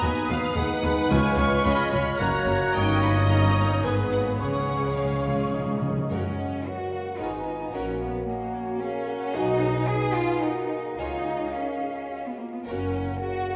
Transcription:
Already playing: bassoon B3, french horn section B3 D#4, trumpet section B4, clarinet B4, flute section D#6
0.02 cello section D#2, double bass section D#2, viola section B3 F#4, violin section B4 G#5
0.29 cello section D#2, double bass section D#2, viola section B3 F#4, violin section F5
0.55 cello section D#2, double bass section D#2, french horn section G#3 D#4, bassoon G#3, viola section B3 G#4, trumpet section B4, violin section F#5
0.83 cello section D#2, double bass section D#2, viola section B3 G#4
1.09 cello section C#2, double bass section C#2, timpani C#3, french horn section G#3 F4, viola section C#4 F4, clarinet C#5, trumpet section C#5, violin section G#5, flute section F6
1.36 cello section C#2, double bass section C#2, viola section C#4 F4, violin section C#6
1.64 cello section C#2, double bass section C#2, french horn section G#3 F4, viola section C#4 F4, trumpet section C#5, violin section D#5 B5
1.92 cello section C#2, double bass section C#2, viola section C#4 F4, violin section C#5
2.19 double bass section F#1, cello section F#2, bassoon A#3, french horn section A#3 F#4, viola section C#4 F#4, trumpet section C#5, violin section A#5, flute section F#6
2.46 double bass section F#1, cello section F#2, viola section C#4 F#4
2.73 double bass section G1, cello section G2, french horn section A#3 D#4, viola section C#4 D#4, trumpet section C#5, violin section D#5 G5, flute section D#6
3.01 violin section B5
3.28 french horn section A#3 D#4, viola section C#4 D#4, trumpet section C#5, violin section A#5
3.83 double bass section G#1, cello section G#2, bassoon B3, viola section B3 G#4, french horn section B3 D#4, violin section B4 G#5, clarinet B4, trumpet section B4
4.12 french horn section A#3, violin section F#5
4.39 double bass section C#2, timpani C#3, cello section C#3, french horn section G#3 C#4, bassoon C#4, viola section C#4 G#4, clarinet G#4, violin section C#5 F#5, trumpet section C#5, flute section C#6
4.48 timpani C#3
4.56 timpani C#3
4.64 timpani C#3
4.72 timpani C#3
4.80 timpani C#3
4.88 timpani C#3
4.96 timpani C#3, french horn section G#3 C#4, bassoon C#4, viola section C#4 G#4, trumpet section C#5, violin section F5
5.04 timpani C#3
5.12 timpani C#3
5.25 timpani C#3, bassoon F4
5.35 timpani C#3
5.51 timpani C#3, bassoon D#4
5.59 timpani C#3
5.66 timpani C#3
5.74 timpani C#3
5.82 timpani C#3
5.90 timpani C#3
5.97 timpani C#3
6.10 double bass section F#2, timpani F#2, bassoon A#3, cello section C#4, viola section F#4, violin section A#4 C#5, clarinet C#5, flute section F#5
6.38 bassoon G#3
6.65 bassoon F#3, cello section F#4, clarinet A#4, french horn section B4, flute section F#5
6.92 bassoon A#3, french horn section A#4
7.18 double bass section G#1, bassoon B3, cello section D#4, viola section F4, french horn section G#4, clarinet B4, violin section B4 C#5, flute section G#5
7.46 bassoon B3, french horn section F4
7.72 double bass section A#1, bassoon A#3, cello section C#4, french horn section F#4, viola section F#4, violin section A#4 C#5, clarinet C#5, flute section F#5
8.00 cello section B3
8.27 cello section A#3, bassoon C#4, clarinet D#5, flute section F#5
8.54 clarinet C#5
8.79 bassoon A#3, cello section C#4, french horn section G#4, clarinet C#5, flute section F5
9.07 french horn section A#4, flute section F#5
9.33 double bass section B1, bassoon G#3, cello section D#4, french horn section F#4, viola section F#4, violin section G#4 D#5, clarinet B4, flute section G#5
9.61 bassoon F#3, french horn section G#4
9.88 bassoon B3, french horn section D#4, cello section G#4
10.16 cello section F4
10.42 bassoon A#3, cello section D#4, french horn section F#4, clarinet D#5, flute section F#5
10.70 french horn section G#4
10.97 double bass section C#2, bassoon G#3, cello section D#4, french horn section F4, viola section F4, violin section G#4 C#5, clarinet C#5, flute section F5
11.53 cello section C#4, french horn section A#4
11.82 french horn section G#4
12.09 french horn section F#4
12.26 cello section B3
12.38 cello section A#3, french horn section F4
12.53 cello section B3
12.65 double bass section F#1, bassoon A#3, cello section C#4, viola section F#4, french horn section A#4, violin section A#4 C#5, clarinet C#5, flute section F#5
13.20 cello section F#4, french horn section G#4
13.48 french horn section A#4

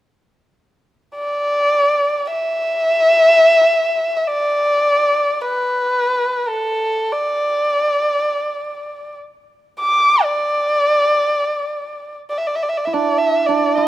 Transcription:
1.16 erhu D5
2.31 erhu E5
4.16 erhu E5
4.27 erhu D5
5.42 erhu B4
6.48 erhu A4
7.13 erhu D5
9.81 erhu D6
10.23 erhu D5
12.30 erhu D5
12.38 erhu E5
12.47 erhu D5
12.55 erhu E5
12.63 erhu D5
12.69 erhu E5
12.77 erhu D5
12.85 hammered dulcimer E4, erhu E5
12.93 hammered dulcimer D4, erhu D5
13.18 erhu E5
13.46 hammered dulcimer D4, erhu D5
13.76 hammered dulcimer E4, erhu E5

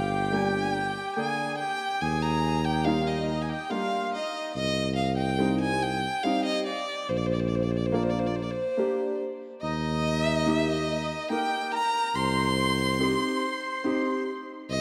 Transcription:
Already playing: tuba G1, accordion G4, violin G5
0.31 upright piano G3 A#3 D4
1.16 upright piano D3 A#3 D4, accordion G#4, violin G#5
1.58 accordion G4, violin G5
2.01 tuba D#2, accordion G#4, violin G#5
2.22 violin A#5
2.65 accordion G4, violin G5
2.85 upright piano G3 A#3 D#4, accordion F4, violin F5
3.06 accordion D#4, violin D#5
3.42 violin G#5
3.48 accordion G4, violin G5
3.70 upright piano G3 A#3 D4, accordion F4, violin F5
4.13 accordion D#4, violin D#5
4.54 tuba C2, violin D#5
4.96 violin F5
5.17 violin G5
5.38 upright piano G3 C4 D#4
5.61 violin G#5
5.82 violin G5
6.23 upright piano G3 C4 D#4, violin F5
6.45 violin D#5
6.67 violin D5
7.09 tuba A#1, violin C5
7.17 violin D5
7.26 violin C5
7.33 violin D5
7.40 violin C5
7.48 violin D5
7.55 violin C5
7.63 violin D5
7.71 violin C5
7.77 violin D5
7.86 violin C5
7.92 upright piano A#3 D4 F4, violin D5
8.03 violin C5
8.10 violin D5
8.19 violin C5
8.27 violin D5
8.35 violin C5
8.42 violin D5
8.51 violin C5
8.77 upright piano A#3 D4 G4
9.61 tuba D#2, accordion D#4, violin D#5
10.20 violin E5
10.36 violin D#5
10.46 upright piano A#3 D#4 G4
10.53 violin E5
10.69 violin D#5
11.30 upright piano A#3 D#4 A#4, accordion G4, violin G5
11.72 accordion A#4, violin A#5
12.15 tuba C2, accordion C5, violin C6
12.99 upright piano C4 D#4 G4
13.84 upright piano C4 D#4 G4
14.70 tuba C2, violin D#5

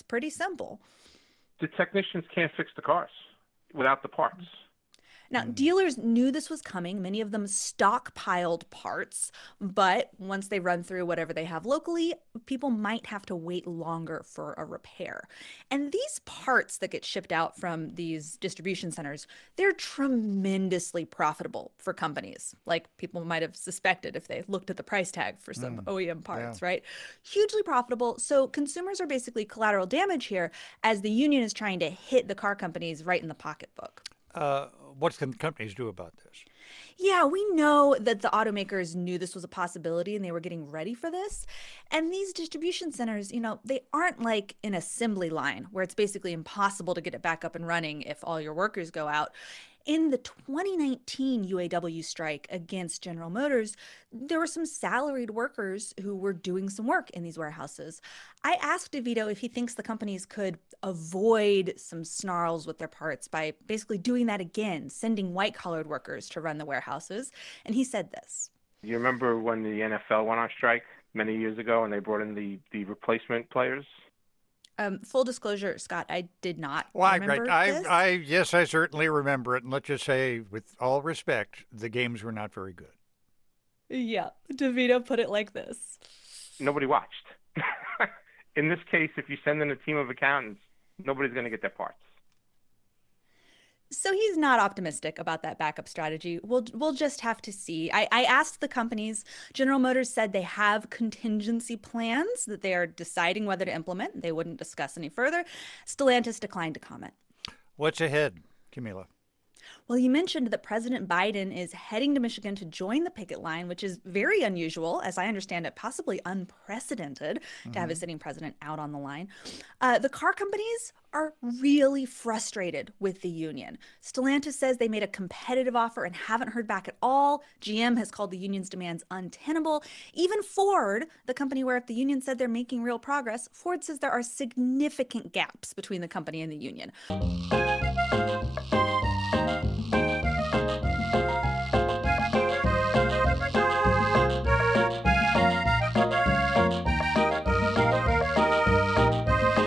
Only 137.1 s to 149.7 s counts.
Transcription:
137.21 double bass F2, bombo low, high conga, long guiro
137.51 double bass C2, upright piano F4 G#4 C5, accordion G#5, bombo rim, high conga, short guiro
137.67 short guiro
137.82 double bass C2, accordion F5, bombo low, high conga, long guiro
137.97 accordion F5
138.11 double bass G#2, upright piano F4 G#4 C5, bombo rim, high conga, short guiro
138.27 accordion C5, short guiro
138.42 double bass C2, bombo low, high conga, long guiro
138.57 bombo rim
138.72 double bass G2, upright piano D#4 G4 C5, accordion C6, bombo rim, high conga, short guiro
138.87 short guiro
139.02 double bass G2, accordion A#5, bombo low, high conga, long guiro
139.17 accordion A#5
139.32 double bass D#2, upright piano D#4 G4 C5, bombo rim, high conga, short guiro
139.47 accordion F5, short guiro
139.62 double bass G#1, bombo low, high conga, long guiro
139.78 high conga
139.93 double bass D#2, upright piano D#4 G#4 C5, accordion G5, bombo rim, high conga, short guiro
140.08 short guiro
140.23 double bass D#2, accordion F5, bombo low, high conga, long guiro
140.38 accordion D#5, high conga
140.52 double bass C2, upright piano D#4 G#4 C5, accordion F5, bombo rim, high conga, short guiro
140.68 accordion D#5, short guiro
140.83 double bass F1, accordion F5, bombo low, high conga, long guiro
140.99 high conga
141.13 double bass C2, upright piano F4 G#4 C5, bombo rim, high conga, short guiro
141.28 upright piano A#5, short guiro
141.43 double bass C2, upright piano G#5, bombo low, high conga, long guiro
141.73 double bass G#1, upright piano F4 G#4 C5 F5, bombo low, bombo rim, high conga, short guiro
141.88 upright piano C5, short guiro
142.03 double bass F1, accordion F5 G#5, bombo low, high conga, long guiro
142.18 accordion F5 G#5, bombo rim, high conga
142.33 upright piano F4 G#4 C5, accordion C5 G5, bombo rim, high conga, short guiro
142.49 accordion C#5 F5, short guiro
142.64 double bass G#1, accordion C5 D#5, bombo low, high conga, low conga, long guiro
142.94 double bass C2, upright piano F4 G#4 C5, accordion C5 F5, bombo rim, high conga, short guiro
143.09 accordion C5 D#5, short guiro
143.24 double bass F1, accordion C5 F5, bombo low, high conga, long guiro
143.40 accordion C#5 F5
143.54 upright piano F4 G#4 C5, accordion G#4 C5, bombo rim, high conga, short guiro
143.70 short guiro
143.85 double bass G#1, bombo low, high conga, low conga, long guiro
144.00 high conga
144.15 double bass C2, upright piano F4 G#4 C5, bombo rim, high conga, short guiro
144.30 short guiro
144.45 double bass A#1, accordion A#4 C#5, bombo low, high conga, long guiro
144.60 bombo rim
144.75 upright piano F4 A#4 C#5, bombo rim, high conga, short guiro
144.90 short guiro
145.05 double bass C#2, accordion F5 G#5, bombo low, high conga, low conga, long guiro
145.20 high conga
145.35 double bass F2, upright piano F4 A#4 C#5, accordion F5 A#5, bombo rim, high conga, low conga, short guiro
145.50 short guiro
145.65 double bass A#1, accordion F5 A#5, bombo low, high conga, long guiro
145.81 accordion D#5 G5
145.95 upright piano F4 A#4 D#5, accordion C#5 F5, bombo rim, high conga, short guiro
146.10 accordion C#5 F5, short guiro
146.25 double bass C#2, bombo low, high conga, low conga, long guiro
146.56 double bass F2, upright piano F4 A#4 C#5, bombo rim, high conga, short guiro
146.71 short guiro
146.86 double bass D#2, accordion G5 A#5, bombo low, high conga, long guiro
147.00 accordion G5 A#5, bombo rim
147.15 upright piano D#4 G4 A#4, accordion D#5 G5, bombo rim, high conga, short guiro
147.30 accordion C#5 F5, short guiro
147.45 double bass G2, accordion A#4 D#5, bombo low, high conga, low conga, long guiro
147.62 high conga
147.76 double bass A#1, upright piano D#4 G4 A#4, accordion A#4 F5, bombo rim, high conga, short guiro
147.91 accordion C5 D#5, short guiro
148.06 double bass D#2, accordion A#4 F5, bombo low, high conga, long guiro
148.21 accordion C#5 F5, bombo rim
148.36 upright piano D#4 G4 A#4, accordion A#4 D#5, bombo rim, high conga, short guiro
148.52 short guiro
148.66 double bass G2, bombo low, high conga, low conga, long guiro
148.96 double bass A#1, upright piano D#4 G4 A#4, bombo low, bombo rim, high conga, short guiro
149.12 short guiro
149.26 double bass G#1, accordion C5 D#5, bombo low, high conga, long guiro
149.42 high conga
149.57 upright piano D#4 G#4 C5, bombo rim, high conga, short guiro

